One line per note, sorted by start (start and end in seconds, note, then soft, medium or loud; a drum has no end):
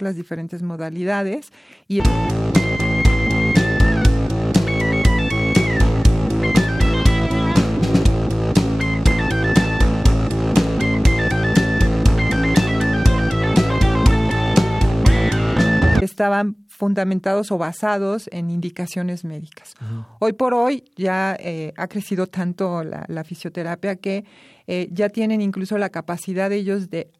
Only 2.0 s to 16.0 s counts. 2.00 2.27 A4 medium
2.05 2.28 A1 loud
2.05 kick loud
2.05 ride loud
2.28 2.52 A1 medium
2.28 ride medium
2.53 2.77 A1 medium
2.53 3.04 C6 loud
2.53 snare loud
2.53 ride medium
2.79 3.02 A1 medium
2.79 ride medium
3.05 3.28 A1 medium
3.05 3.54 C6 loud
3.05 kick loud
3.05 ride medium
3.29 3.53 A1 medium
3.29 ride medium
3.54 3.78 A1 medium
3.54 4.04 A5 loud
3.54 snare medium
3.54 ride medium
3.80 4.03 A1 loud
3.80 kick medium
3.80 ride medium
4.05 4.28 A1 medium
4.05 kick loud
4.05 ride loud
4.29 4.53 A1 medium
4.29 ride medium
4.54 5.01 A1 medium
4.54 snare loud
4.54 ride loud
4.68 4.81 C#6 medium
4.80 4.92 B5 medium
4.80 ride medium
4.93 5.05 C#6 medium
5.05 5.28 A1 loud
5.05 5.17 B5 medium
5.05 kick loud
5.05 ride loud
5.19 5.30 A5 medium
5.30 5.53 A1 medium
5.30 5.79 C#6 loud
5.30 ride medium
5.55 5.78 A1 medium
5.55 snare loud
5.55 ride medium
5.80 6.03 A1 medium
5.80 kick medium
5.80 ride medium
6.05 6.28 A1 medium
6.05 kick loud
6.05 ride loud
6.30 6.53 A1 medium
6.30 ride medium
6.43 6.55 C6 loud
6.54 6.78 A1 medium
6.54 6.68 A5 medium
6.54 snare loud
6.54 ride loud
6.68 6.80 G5 medium
6.80 7.03 A1 medium
6.80 6.92 E5 medium
6.80 kick medium
6.80 ride medium
6.94 7.05 C5 medium
7.05 7.28 A1 medium
7.05 7.54 E4 loud
7.05 kick loud
7.05 ride loud
7.30 7.53 A1 medium
7.30 ride medium
7.55 7.78 A1 medium
7.55 snare medium
7.55 ride medium
7.79 8.03 A1 medium
7.79 snare medium
7.94 snare medium
8.05 8.28 A1 medium
8.05 kick loud
8.05 ride medium
8.30 8.53 A1 medium
8.30 ride medium
8.55 9.02 A1 medium
8.55 snare loud
8.55 ride medium
8.81 8.92 C6 loud
8.81 ride medium
9.06 9.29 A1 medium
9.06 9.18 C6 medium
9.06 kick loud
9.06 ride loud
9.19 9.30 A5 medium
9.30 9.53 A1 medium
9.30 9.43 G5 medium
9.30 ride medium
9.44 9.55 A5 medium
9.55 9.78 A1 medium
9.55 9.80 A5 loud
9.55 snare loud
9.55 ride medium
9.80 10.03 A1 medium
9.80 kick medium
9.80 ride medium
10.05 10.28 A1 loud
10.05 kick loud
10.05 ride medium
10.30 10.53 A1 medium
10.30 ride medium
10.55 10.78 A1 medium
10.55 snare loud
10.55 ride medium
10.80 11.04 A1 medium
10.80 10.93 C6 loud
10.80 ride medium
11.05 11.29 A1 medium
11.05 11.19 C6 loud
11.05 kick loud
11.05 ride medium
11.19 11.30 A5 medium
11.30 11.54 A1 medium
11.30 11.43 G5 medium
11.30 ride medium
11.43 11.55 A5 medium
11.55 11.79 A1 medium
11.55 11.80 A5 loud
11.55 snare loud
11.55 ride medium
11.80 12.04 A1 loud
11.80 kick medium
11.80 ride medium
12.05 12.29 A1 loud
12.05 kick loud
12.05 ride medium
12.19 12.31 C6 loud
12.31 12.54 A1 medium
12.31 12.43 G5 medium
12.31 ride medium
12.43 12.55 C6 medium
12.55 13.03 A1 medium
12.55 12.67 A5 loud
12.55 snare loud
12.55 ride medium
12.67 12.80 E5 medium
12.80 12.93 A5 medium
12.80 ride medium
12.93 13.05 G5 loud
13.05 13.29 A1 loud
13.05 13.18 C5 medium
13.05 kick loud
13.05 ride loud
13.18 13.30 G5 medium
13.30 13.54 A1 medium
13.30 13.43 E5 medium
13.30 ride medium
13.43 13.55 A4 loud
13.56 13.79 A1 medium
13.56 13.69 E5 medium
13.56 snare loud
13.56 ride medium
13.70 13.81 C5 medium
13.81 14.04 A1 medium
13.81 13.94 G4 loud
13.81 kick medium
13.81 ride medium
13.95 14.06 C5 medium
14.06 14.29 A1 loud
14.06 14.30 A4 loud
14.06 kick loud
14.06 ride medium
14.31 14.55 A1 medium
14.31 14.80 A4 loud
14.31 ride medium
14.56 14.79 A1 medium
14.56 snare loud
14.56 ride loud
14.81 15.04 A1 medium
14.81 kick medium
14.81 ride medium
15.05 15.29 A1 medium
15.05 15.31 C#5 medium
15.05 15.30 A5 loud
15.05 kick loud
15.05 ride loud
15.31 15.54 A1 medium
15.31 15.55 E5 medium
15.31 15.56 G5 medium
15.31 ride medium
15.56 15.79 A1 loud
15.56 16.01 A5 loud
15.56 snare medium
15.81 16.01 A1 loud
15.81 mid tom medium
15.95 floor tom medium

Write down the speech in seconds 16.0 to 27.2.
estaban fundamentados o basados en indicaciones médicas. Hoy por hoy ya eh, ha crecido tanto la, la fisioterapia que eh, ya tienen incluso la capacidad de ellos de